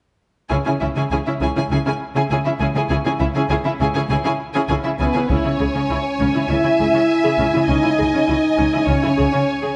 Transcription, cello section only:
0.51 C#3
0.67 C#3
0.81 C#3
0.96 C#3
1.12 C#3
1.26 C#3
1.41 C#3
1.56 C#3
1.71 C#3
1.85 C#3
2.15 C#3
2.31 C#3
2.45 C#3
2.60 C#3
2.74 C#3
2.89 C#3
3.04 C#3
3.19 C#3
3.34 C#3
3.48 C#3
3.64 C#3
3.79 C#3
3.94 C#3
4.09 C#3
4.24 C#3
4.54 C#3
4.69 C#3
4.84 C#3
4.99 C#3
5.15 C#3
5.29 C#3
5.45 C#3
5.59 C#3
5.75 C#3
5.90 C#3
6.20 C#3
6.36 C#3
6.50 C#3
6.65 C#3
6.79 C#3
6.94 C#3
7.24 C#3
7.39 C#3
7.55 C#3
7.69 C#3
7.85 C#3
7.99 C#3
8.14 C#3
8.29 C#3
8.59 C#3
8.75 C#3
8.89 C#3
9.04 C#3
9.18 C#3
9.34 C#3
9.63 C#3

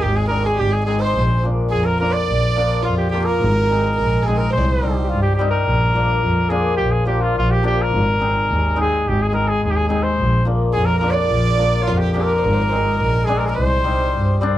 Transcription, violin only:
0.02 G4
0.16 G#4
0.29 A#4
0.46 G#4
0.57 G4
0.71 G#4
0.84 G#4
0.98 C5
1.69 G#4
1.83 A#4
2.00 A#4
2.11 D5
2.82 F4
3.11 G4
3.23 A#4
3.97 A#4
4.22 G#4
4.36 A#4
4.50 C5
4.57 D5
4.64 C5
10.73 G#4
10.87 A#4
11.14 D5
11.87 F4
12.02 G4
12.16 G4
12.29 A#4
12.38 C5
12.44 A#4
12.53 C5
12.62 A#4
12.69 C5
12.76 A#4
13.01 A#4
13.27 G#4
13.40 A#4
13.50 A#4
13.55 C5

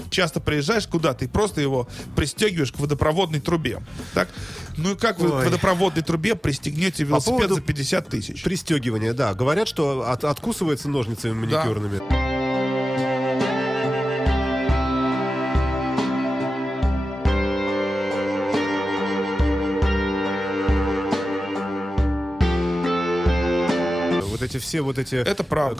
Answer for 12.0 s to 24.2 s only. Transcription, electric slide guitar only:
12.13 C5
13.42 A4
14.29 G4
14.71 E4
17.28 C5
18.57 A#4
19.86 A#4
22.43 G4
22.86 A4
23.28 C5
23.70 D5
24.13 D5

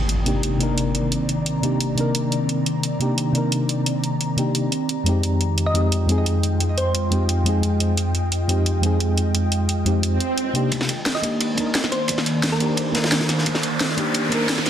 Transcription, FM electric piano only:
0.25 C3 A#3 D4 D#4 G4
0.58 C3 A#3 D4
0.62 D#4 A#4
1.62 C3 A#3 D4 D#4 G4
1.95 C3 A#3 D4
1.99 D#4 A#4
2.99 C3 A#3 D4 D#4 G4
3.32 C3 A#3 D4
3.36 D#4 A#4
4.36 C3 A#3 D4 D#4 G4
5.04 F2 G#3 C4
5.08 D#4 G4
5.73 F2 G#3 C4 D#4 G4
6.06 F2 G#3 C4
6.10 D#4 G#4
7.10 F2 G#3 C4 D#4 G4
7.43 F2 G#3 C4
7.48 D#4 G#4
8.48 F2 G#3 C4 D#4 G4
8.81 F2 G#3 C4
8.85 D#4 G#4
9.85 F2 G#3 C4 D#4 G4
10.53 C3 A#3 D4 D#4 G4
11.22 A#3 D4 D#4 G4
11.55 A#3 D4 D#4
11.61 A#4
12.59 A#3 D4 D#4 G4
12.92 A#3 D4 D#4
12.97 A#4
13.96 A#3 D4 D#4 G4
14.29 A#3 D4 D#4
14.35 A#4

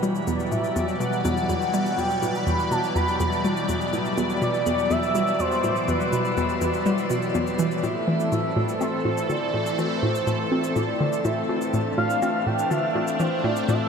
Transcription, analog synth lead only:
0.52 E5
1.00 F#5
1.25 F#5
1.98 G5
2.35 B5
2.71 A5
2.96 B5
4.42 D5
4.91 E5
5.40 C5
5.88 B4
7.83 E5
8.81 C5
9.30 D5
9.79 C5
10.76 D5
11.25 E5
11.98 F5
12.46 G5
12.71 E5
13.20 C5
13.44 D5
13.68 E5

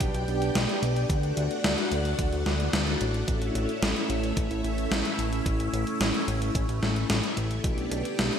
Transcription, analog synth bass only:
0.01 B1
0.14 B1
0.28 B1
0.55 B1
0.82 B1
1.10 D2
1.37 D2
1.64 D2
1.92 D2
2.19 D2
2.33 D2
2.46 D2
2.73 D2
3.01 A1
3.28 A1
3.55 A1
3.82 A1
4.10 A1
4.37 A1
4.51 A1
4.64 A1
4.91 A1
5.19 A1
5.46 A1
5.73 A1
6.01 A1
6.28 A1
6.55 A1
6.69 A1
6.82 A1
7.10 A1
7.37 A1
7.64 B1
7.92 B1
8.19 B1

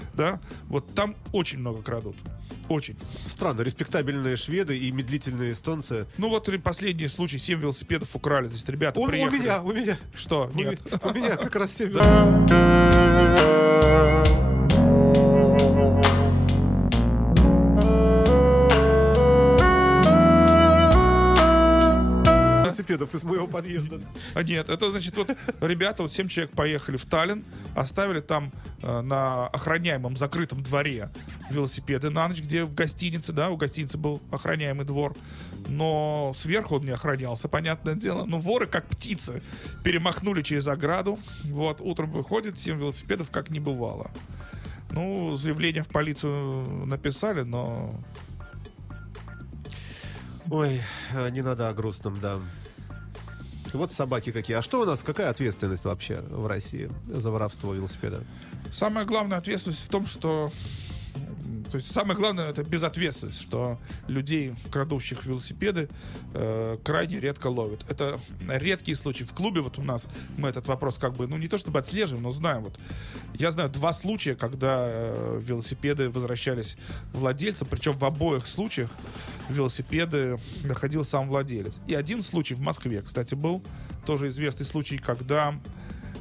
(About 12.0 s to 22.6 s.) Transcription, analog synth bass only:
12.04 A#1
13.37 C2
13.82 C2
14.71 F#1
16.93 A#1
17.37 B1
18.26 C#2
20.04 E2
20.91 B1

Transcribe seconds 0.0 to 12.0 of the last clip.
Да? Вот там очень много крадут. Очень. Странно, респектабельные шведы и медлительные эстонцы. Ну вот последний случай, 7 велосипедов украли. То есть ребята Он у приехали. меня, у меня. Что? У Нет. У меня как раз 7 Да?